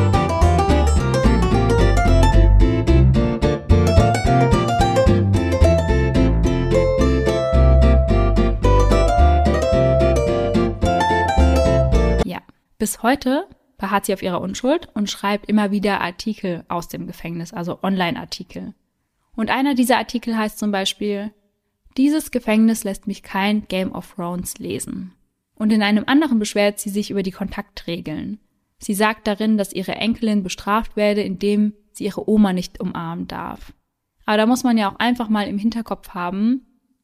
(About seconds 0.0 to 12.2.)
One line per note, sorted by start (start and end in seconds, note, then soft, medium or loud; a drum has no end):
0.00 0.12 G2 medium
0.00 0.14 A4 medium
0.13 0.40 F2 loud
0.13 0.24 D3 medium
0.13 0.24 F3 medium
0.13 0.25 B3 medium
0.13 0.25 D4 medium
0.13 0.29 G4 medium
0.13 0.25 G4 medium
0.29 0.41 E4 medium
0.41 0.67 E2 medium
0.41 0.60 D3 medium
0.41 0.60 F3 medium
0.41 0.60 B3 medium
0.41 0.60 D4 medium
0.41 0.56 F4 medium
0.41 0.60 G4 medium
0.58 0.69 G4 medium
0.68 0.95 D2 loud
0.68 0.79 D3 medium
0.68 0.79 F3 medium
0.68 0.79 B3 loud
0.68 0.80 D4 loud
0.68 0.80 G4 loud
0.68 0.87 G#4 medium
0.87 0.97 A4 medium
0.96 1.23 C2 medium
0.96 1.14 C3 medium
0.96 1.15 F3 medium
0.96 1.15 A#3 medium
0.96 1.15 F4 medium
0.96 1.15 G4 medium
1.00 1.13 A#4 medium
1.14 1.25 C5 loud
1.23 1.50 A#1 medium
1.23 1.34 C3 medium
1.23 1.34 F3 medium
1.23 1.34 A#3 medium
1.23 1.34 F4 medium
1.23 1.34 G4 medium
1.23 1.40 A4 medium
1.42 1.52 F#4 medium
1.51 1.77 A1 medium
1.51 1.69 C3 medium
1.51 1.69 F3 medium
1.51 1.70 A#3 medium
1.51 1.70 F4 medium
1.51 1.70 G4 medium
1.51 1.68 G4 medium
1.70 1.80 A#4 medium
1.78 2.05 G1 loud
1.78 1.88 C3 medium
1.78 1.89 F3 loud
1.78 1.89 A#3 medium
1.78 1.89 F4 medium
1.78 1.89 G4 loud
1.78 1.95 D5 medium
1.97 2.07 F5 loud
2.05 2.32 F1 medium
2.05 2.24 F3 medium
2.05 2.24 C4 medium
2.05 2.24 E4 medium
2.05 2.24 A4 medium
2.05 2.22 E5 medium
2.23 2.30 A5 loud
2.32 2.60 G1 medium
2.32 2.43 F3 medium
2.32 2.43 C4 medium
2.32 2.44 E4 medium
2.32 2.44 A4 medium
2.60 2.87 A1 medium
2.60 2.79 F3 medium
2.60 2.79 C4 medium
2.60 2.79 E4 medium
2.60 2.79 A4 medium
2.87 3.14 C2 loud
2.87 2.98 F3 loud
2.87 2.98 C4 medium
2.87 2.98 E4 loud
2.87 2.98 A4 loud
3.14 3.30 A#1 medium
3.14 3.33 D3 medium
3.14 3.33 F3 medium
3.14 3.33 A#3 medium
3.14 3.34 D4 medium
3.14 3.34 A4 medium
3.30 muted upright bass stroke soft
3.41 3.69 D2 medium
3.41 3.53 D3 medium
3.41 3.53 F3 medium
3.41 3.53 A#3 loud
3.41 3.53 D4 medium
3.41 3.53 A4 loud
3.69 3.96 F2 medium
3.69 3.88 D3 medium
3.69 3.88 F3 medium
3.69 3.89 A#3 medium
3.69 3.89 D4 medium
3.69 3.89 A4 medium
3.87 3.98 E5 loud
3.96 4.23 A2 medium
3.96 4.07 D3 medium
3.96 4.07 F3 medium
3.96 4.07 A#3 loud
3.96 4.08 D4 loud
3.96 4.08 A4 loud
3.96 4.14 F5 medium
4.14 4.25 F#5 loud
4.24 4.51 C3 medium
4.24 4.43 C3 medium
4.24 4.43 F3 medium
4.24 4.43 A#3 medium
4.24 4.44 F4 medium
4.24 4.44 G4 medium
4.24 4.41 F5 medium
4.41 4.52 A#4 medium
4.51 4.78 A#2 loud
4.51 4.62 C3 medium
4.51 4.62 F3 medium
4.51 4.62 A#3 loud
4.51 4.63 F4 medium
4.51 4.62 G4 medium
4.51 4.68 D5 loud
4.68 4.80 F5 loud
4.79 5.05 A2 medium
4.79 4.97 C3 medium
4.79 4.98 F3 medium
4.79 4.98 A#3 medium
4.79 4.98 F4 medium
4.79 4.98 G4 medium
4.79 4.95 G5 loud
4.96 5.03 C5 loud
5.06 5.33 G2 loud
5.06 5.17 C3 loud
5.06 5.17 F3 loud
5.06 5.17 A#3 loud
5.06 5.17 F4 loud
5.06 5.17 G4 loud
5.33 5.60 F2 medium
5.33 5.52 F3 medium
5.33 5.52 C4 medium
5.33 5.52 E4 medium
5.33 5.53 A4 medium
5.33 5.50 A5 medium
5.52 5.62 C5 medium
5.61 5.88 E2 loud
5.61 5.71 F3 medium
5.61 5.71 C4 medium
5.61 5.72 E4 loud
5.61 5.72 A4 loud
5.61 5.78 E5 loud
5.78 6.03 A5 loud
5.88 6.15 C2 medium
5.88 6.07 F3 medium
5.88 6.07 C4 medium
5.88 6.07 E4 medium
5.88 6.07 A4 medium
6.14 6.43 A1 loud
6.14 6.25 F3 loud
6.14 6.26 C4 loud
6.14 6.26 E4 loud
6.14 6.26 A4 loud
6.43 6.87 F1 medium
6.43 6.62 F3 medium
6.43 6.62 C4 medium
6.43 6.62 E4 medium
6.43 6.70 F4 medium
6.43 6.62 A4 medium
6.43 6.73 A4 medium
6.71 6.81 F3 medium
6.71 6.81 C4 medium
6.71 6.81 E4 medium
6.71 6.82 A4 loud
6.71 6.97 A4 medium
6.71 7.01 C5 medium
6.98 7.42 C2 medium
6.98 7.16 F3 medium
6.98 7.17 C4 medium
6.98 7.17 E4 medium
6.98 7.17 A4 medium
6.98 7.25 A4 medium
6.98 7.28 D5 medium
7.26 7.36 F3 medium
7.26 7.36 C4 medium
7.26 7.36 E4 medium
7.26 7.37 A4 medium
7.26 8.48 C5 medium
7.26 8.48 E5 medium
7.52 7.97 C2 medium
7.52 7.72 C3 medium
7.52 7.72 F3 medium
7.52 7.72 A#3 medium
7.52 7.72 F4 medium
7.52 7.72 G4 medium
7.81 7.91 C3 medium
7.81 7.91 F3 medium
7.81 7.92 A#3 medium
7.81 7.92 F4 medium
7.81 7.92 G4 loud
8.08 8.52 G1 medium
8.08 8.26 C3 medium
8.08 8.27 F3 medium
8.08 8.27 A#3 medium
8.08 8.27 F4 medium
8.08 8.27 G4 medium
8.36 8.46 C3 medium
8.36 8.46 F3 medium
8.36 8.46 A#3 medium
8.36 8.46 F4 medium
8.36 8.46 G4 medium
8.62 9.06 G1 medium
8.62 8.81 D3 medium
8.62 8.82 F3 medium
8.62 8.82 B3 medium
8.62 8.82 D4 medium
8.62 8.78 G4 medium
8.62 8.82 G4 medium
8.62 8.78 B4 medium
8.79 8.89 B4 medium
8.79 8.91 D5 medium
8.90 9.00 D3 medium
8.90 9.00 F3 medium
8.90 9.01 B3 medium
8.90 9.01 D4 medium
8.90 9.01 G4 loud
8.90 9.05 B4 medium
8.90 9.05 E5 loud
9.06 9.43 D5 medium
9.06 9.44 F5 loud
9.17 9.61 D2 medium
9.17 9.36 D3 medium
9.17 9.36 F3 medium
9.17 9.37 B3 medium
9.17 9.37 D4 medium
9.17 9.37 G4 medium
9.45 9.55 D3 medium
9.45 9.55 F3 medium
9.45 9.56 B3 medium
9.45 9.56 D4 loud
9.45 9.56 G4 loud
9.52 9.60 B4 medium
9.52 9.61 D#5 medium
9.62 10.13 C5 medium
9.62 10.16 E5 loud
9.72 10.16 C2 medium
9.72 9.91 C3 medium
9.72 9.91 F3 medium
9.72 9.91 A#3 medium
9.72 9.91 F4 medium
9.72 9.91 G4 medium
10.00 10.10 C3 medium
10.00 10.10 F3 medium
10.00 10.10 A#3 medium
10.00 10.10 F4 medium
10.00 10.11 G4 medium
10.16 10.52 A#4 medium
10.16 10.52 D5 medium
10.26 10.71 G1 medium
10.26 10.45 C3 medium
10.26 10.46 F3 medium
10.26 10.46 A#3 medium
10.26 10.46 F4 medium
10.26 10.46 G4 medium
10.54 10.65 C3 medium
10.54 10.65 F3 medium
10.54 10.65 A#3 medium
10.54 10.65 F4 loud
10.54 10.65 G4 loud
10.81 11.26 F2 medium
10.81 11.00 F3 medium
10.81 11.01 C4 medium
10.81 11.01 E4 medium
10.81 11.01 A4 medium
10.81 10.97 C5 medium
10.81 10.98 F5 medium
10.98 11.24 F5 medium
10.98 11.25 A5 loud
11.09 11.20 F3 medium
11.09 11.20 C4 medium
11.09 11.20 E4 medium
11.09 11.20 A4 medium
11.25 11.36 E5 medium
11.25 11.40 G5 medium
11.37 11.60 D2 medium
11.37 11.56 F3 medium
11.37 11.56 C4 medium
11.37 11.56 E4 medium
11.37 11.56 A4 medium
11.37 11.52 C5 medium
11.37 11.54 F5 loud
11.54 11.79 C5 medium
11.54 11.80 E5 medium
11.65 11.88 C2 medium
11.65 11.75 F3 medium
11.65 11.75 C4 loud
11.65 11.75 E4 medium
11.65 11.76 A4 loud
11.92 12.23 A#1 medium
11.92 12.10 D3 medium
11.92 12.11 F3 medium
11.92 12.11 A#3 medium
11.92 12.11 D4 medium
11.92 12.11 A4 medium
11.92 12.18 A#4 medium
11.92 12.21 D5 medium
12.19 12.23 D3 medium
12.19 12.23 F3 medium
12.19 12.23 A#3 medium
12.19 12.23 D4 medium
12.19 12.23 A4 medium
12.19 12.23 D5 medium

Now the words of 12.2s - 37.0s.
Ja. Bis heute beharrt sie auf ihrer Unschuld und schreibt immer wieder Artikel aus dem Gefängnis, also Online-Artikel. Und einer dieser Artikel heißt zum Beispiel, dieses Gefängnis lässt mich kein Game of Thrones lesen. Und in einem anderen beschwert sie sich über die Kontaktregeln. Sie sagt darin, dass ihre Enkelin bestraft werde, indem sie ihre Oma nicht umarmen darf. Aber da muss man ja auch einfach mal im Hinterkopf haben,